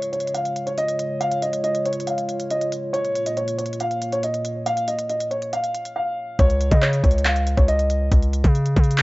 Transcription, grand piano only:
0.13 C#5
0.35 F5
0.67 C#5
0.78 D#5
1.21 F5
1.42 D#5
1.64 D#5
1.86 C#5
2.07 F5
2.51 D#5
2.93 C#5
3.26 D#5
3.37 C#5
3.58 C#5
3.80 F5
4.13 C#5
4.24 D#5
4.66 F5
4.88 D#5
5.10 D#5
5.31 C#5
5.53 F5
5.96 F5
6.39 C#5
6.71 D#5
6.82 C#5
7.03 C#5
7.25 F5
7.57 C#5
7.68 D#5

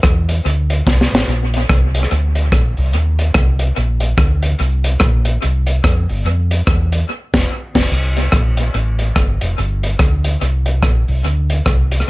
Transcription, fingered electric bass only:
0.04 E2
0.46 D2
0.87 C2
1.12 A1
1.28 A#1
1.70 C2
2.12 D2
2.52 A#1
2.78 C2
2.95 D#2
3.35 C2
3.77 A#1
4.18 D2
4.60 C2
5.01 A#1
5.44 C2
5.84 F2
6.10 G1
6.25 F2
6.67 E2
7.34 F1
7.76 F1
7.92 C2
8.33 A#1
8.74 A1
9.16 G1
9.42 F1
9.58 G1
10.00 D2
10.41 C2
10.83 A#1
11.08 C2
11.25 D2
11.67 C2

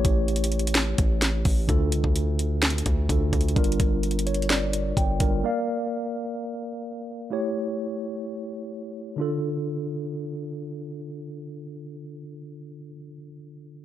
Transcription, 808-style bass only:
0.05 A1
0.99 A1
1.45 A1
1.69 D2
1.92 C#2
2.04 D2
2.86 D2
3.09 D2
3.33 D2
3.56 G1
3.80 G1
4.97 G1
5.20 G1

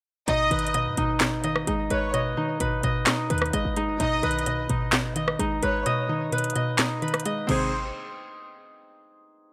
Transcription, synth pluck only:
0.29 B2
0.51 D#3
0.74 B2
0.98 B2
1.21 B2
1.44 D#3
1.68 G#3
1.90 G#3
2.14 B2
2.37 D#3
2.61 B2
2.83 B2
3.07 B2
3.30 D#3
3.53 G#3
3.77 G#3
4.00 B2
4.23 D#3
4.47 B2
4.70 B2
4.93 B2
5.16 D#3
5.39 G#3
5.63 G#3
5.86 B2
6.09 D#3
6.32 B2
6.56 B2
6.79 B2
7.02 D#3
7.26 G#3
7.49 C3 D#3 G#3 C4

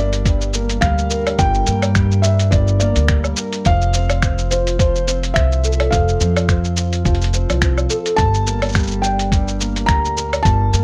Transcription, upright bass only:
Already playing: G1
0.82 D2
1.39 G1
1.68 G2
2.52 G1
2.97 D2
3.66 F1
5.36 C2
5.93 F1
6.21 F2
7.06 F1
7.50 C2
8.19 G1
9.89 D2
10.45 G1
10.74 G2

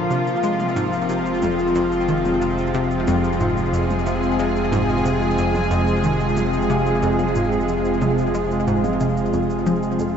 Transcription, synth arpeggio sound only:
0.10 C3
0.44 G#3
0.76 G#2
1.10 C3
1.43 F2
1.76 F2
2.09 D#3
2.42 C3
2.75 C3
3.08 F2
3.41 G#2
3.73 F2
4.06 C3
4.39 G#3
4.72 G#2
5.05 C3
5.38 F2
5.71 F2
6.04 D#3
6.37 C3
6.70 C3
7.03 F2
7.36 G#2
7.69 F2
8.02 C3
8.34 G#3
8.68 G#2
9.01 C3
9.33 F2
9.66 F3
9.99 F2

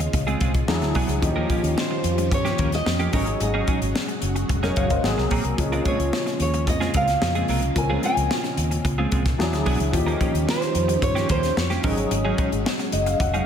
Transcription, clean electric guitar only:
0.00 muted clean electric guitar stroke
0.13 muted clean electric guitar stroke
0.27 G#3 C4 F4 G#4
0.41 G#3 C4 F4 G#4
0.54 muted clean electric guitar stroke
0.82 muted clean electric guitar stroke
0.95 F#3 B3 D4 G#4
1.09 muted clean electric guitar stroke
1.22 muted clean electric guitar stroke
1.36 F3 A#3 C#4 A#4
1.50 F3 A#3 C#4 G4
1.63 muted clean electric guitar stroke
1.77 muted clean electric guitar stroke
1.91 muted clean electric guitar stroke
2.18 muted clean electric guitar stroke
2.31 muted clean electric guitar stroke
2.45 F3 A#3 C#4 G4
2.59 F3 A#3 C#4 A#4
2.72 muted clean electric guitar stroke
2.86 muted clean electric guitar stroke
2.99 F3 A#3 C#4 G4
3.13 F#3 C#4 D#4 A#4
3.27 muted clean electric guitar stroke
3.40 muted clean electric guitar stroke
3.54 F#3 C#4 D#4 G#4
3.68 F#3 C#4 D#4 G#4
3.81 muted clean electric guitar stroke
3.95 muted clean electric guitar stroke
4.08 muted clean electric guitar stroke
4.36 muted clean electric guitar stroke
4.49 muted clean electric guitar stroke
4.63 F#3 C#4 D#4 G#4
4.77 F#3 C#4 D#4 G#4
4.90 muted clean electric guitar stroke
5.18 muted clean electric guitar stroke
5.31 F#3 A#3 C4 G#4
5.45 muted clean electric guitar stroke
5.59 muted clean electric guitar stroke
5.72 G#3 C4 F4 A#4
5.85 G#3 C4 F4 G#4
5.99 muted clean electric guitar stroke
6.13 muted clean electric guitar stroke
6.26 muted clean electric guitar stroke
6.54 muted clean electric guitar stroke
6.67 muted clean electric guitar stroke
6.80 G#3 C4 F4 G#4
6.94 G#3 C4 F4 A#4
7.08 muted clean electric guitar stroke
7.22 muted clean electric guitar stroke
7.35 G#3 C4 F4 G#4
7.49 G#3 C4 F4 A#4
7.63 muted clean electric guitar stroke
7.76 muted clean electric guitar stroke
7.90 G#3 C4 F4 G#4
8.03 G#3 C4 F4 G#4
8.17 muted clean electric guitar stroke
8.30 muted clean electric guitar stroke
8.44 muted clean electric guitar stroke
8.71 muted clean electric guitar stroke
8.85 muted clean electric guitar stroke
8.98 G#3 C4 F4 G#4
9.12 G#3 C4 F4 G#4
9.26 muted clean electric guitar stroke
9.53 muted clean electric guitar stroke
9.66 F#3 B3 D4 G#4
9.80 muted clean electric guitar stroke
9.93 muted clean electric guitar stroke
10.06 F3 A#3 C#4 A#4
10.20 F3 A#3 C#4 G4
10.34 muted clean electric guitar stroke
10.47 muted clean electric guitar stroke
10.61 muted clean electric guitar stroke
10.88 muted clean electric guitar stroke
11.02 muted clean electric guitar stroke
11.15 F3 A#3 C#4 G4
11.29 F3 A#3 C#4 A#4
11.43 muted clean electric guitar stroke
11.57 muted clean electric guitar stroke
11.70 F3 A#3 C#4 G4
11.84 F#3 C#4 D#4 A#4
11.97 muted clean electric guitar stroke
12.11 muted clean electric guitar stroke
12.25 F#3 C#4 D#4 G#4
12.38 F#3 C#4 D#4 G#4
12.52 muted clean electric guitar stroke
12.66 muted clean electric guitar stroke
12.79 muted clean electric guitar stroke
13.06 muted clean electric guitar stroke
13.20 muted clean electric guitar stroke
13.34 F#3 C#4 D#4 G#4

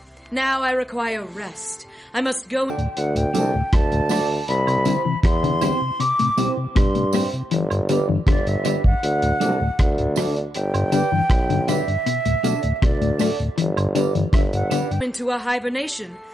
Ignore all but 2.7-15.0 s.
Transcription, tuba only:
2.97 D2
3.36 C2
3.73 D2
4.49 C2
5.24 E2
6.77 G2
7.52 G1
8.27 G1
9.04 D2
9.42 C2
9.80 D2
10.55 G1
11.30 B1
12.83 D2
13.59 G1
14.34 G1

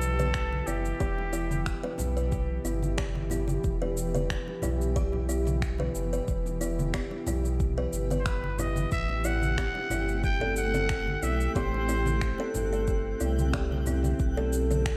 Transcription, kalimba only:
0.20 B4
0.68 E4
1.00 G4
1.33 E4
1.83 B4
2.17 B4
2.65 E4
2.98 G4
3.31 E4
3.82 B4
4.15 B4
4.63 E4
4.96 G4
5.29 E4
5.80 B4
6.13 B4
6.61 E4
6.94 G4
7.28 E4
7.78 B4
8.11 B4
8.59 E4
9.25 E4
9.58 G4
9.91 E4
10.41 A4
10.74 A4
11.23 E4
11.56 G4
11.89 E4
12.40 A4
12.73 A4
13.21 E4
13.53 G4
13.87 E4
14.37 A4
14.71 A4

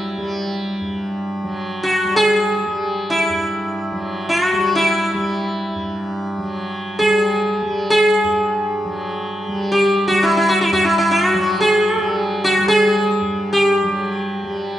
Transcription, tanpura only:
Already playing: G2 F#3 G3
0.18 G3
0.81 G2
1.43 F#3
2.04 G3
2.66 G3
3.29 G2
3.92 F#3
4.53 G3
5.14 G3
5.75 G2
6.38 F#3
7.01 G3
7.62 G3
8.24 G2
8.85 F#3
9.48 G3
10.11 G3
10.72 G2
11.34 F#3
11.97 G3
12.58 G3
13.21 G2
13.82 F#3
14.44 G3

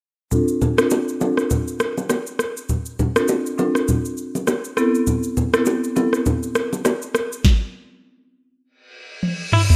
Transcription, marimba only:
0.31 C4 D4 F4 A4
0.78 C4 D4 F4 A4
1.20 C4 D4 F4 A4
3.16 C4 D4 F4 A4
3.58 C4 D4 F4 A4
4.77 B3 C4 E4 A4
5.54 B3 C4 E4 A4
5.96 B3 C4 E4 A4

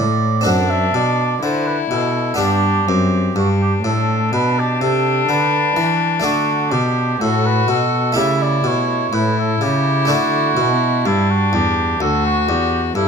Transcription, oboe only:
Already playing: D5
0.46 F#5
0.70 E5
0.95 D5
1.43 C5
1.66 B4
1.92 A4
2.40 G4
3.37 F#4
3.62 G4
3.86 A4
4.33 B4
4.59 G4
4.81 A4
5.29 B4
6.24 F#4
6.73 G4
7.21 A4
7.45 B4
7.69 A4
8.17 E5
8.42 D5
8.67 C#5
9.14 B4
9.39 A4
9.62 G4
10.10 F#4
11.07 E4
11.30 F#4
11.54 G4
12.01 A4
12.26 F#4
12.49 G4
12.96 A4

